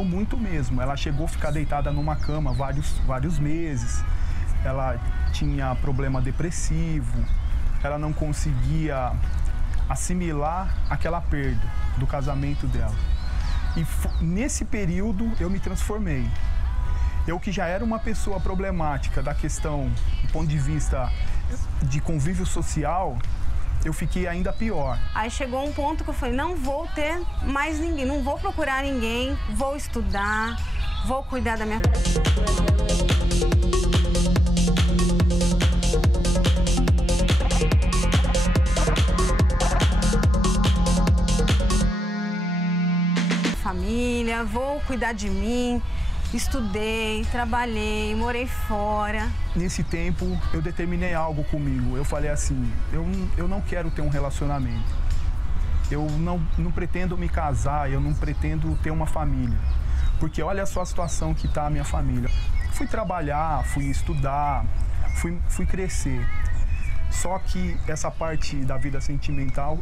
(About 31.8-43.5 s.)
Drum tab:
HH |x--o--o--x--x--x--o--x--x--x--o--x--x--x--o--x--|x--x--o--x--x--x--o--x--x--x--o--x--x--x--o--x--|x--o--o--x--x--x--o--x--x--x--o--x--x--x--o--x--|x--x--o--x--x--x--o--x--x--x--o--x--x--x--o--x--|
CP |------------x-----------------------x-----------|------------x-----------------------x-----------|------------x-----------------------x-----------|------------x-----------------------x-----------|
SD |------------------------------------------------|------------------------------------------------|------------------------------------------------|------------------------------------------------|
BD |o-----------o-----------o-----------o-----------|o-----------o-----------o-----------o-----------|o-----------o-----------o-----------o-----------|o-----------o-----------o-----------o-----------|

HH |x--o--o--x--x--x--o--x--x--x--o--x--x--x--o--x--|x--x--o--x--x--x--o--x--x--x--o--x--x--x--o--x--|------------------------------------------------|
CP |------------x-----------------------x-----------|------------x-----------------------x-----------|------------------------------------------------|
SD |------------------------------------------------|------------------------------------------------|------------------------------------o---o---o---|
BD |o-----------o-----------o-----------o-----------|o-----------o-----------o-----------o-----------|------------------------------------------------|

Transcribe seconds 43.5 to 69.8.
família, vou cuidar de mim. Estudei, trabalhei, morei fora. Nesse tempo, eu determinei algo comigo. Eu falei assim: eu, eu não quero ter um relacionamento eu não, não pretendo me casar, eu não pretendo ter uma família. Porque olha só a situação que está a minha família. Fui trabalhar, fui estudar, fui, fui crescer. Só que essa parte da vida sentimental